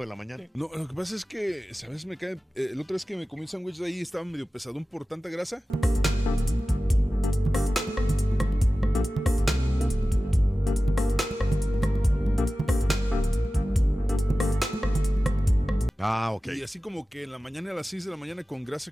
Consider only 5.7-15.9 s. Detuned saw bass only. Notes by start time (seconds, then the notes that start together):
5.95 G1
6.26 D1
6.47 A#1
6.69 G1
6.90 G1
7.97 G1
8.40 G1
8.95 A#1
9.38 G1
9.47 C2
9.90 D1
10.12 G1
10.33 G1
11.40 G1
11.83 G1
12.38 A#1
12.81 G1
13.11 D1
13.33 A#1
13.54 G1
13.76 G1
14.83 G1
15.26 G1
15.81 A#1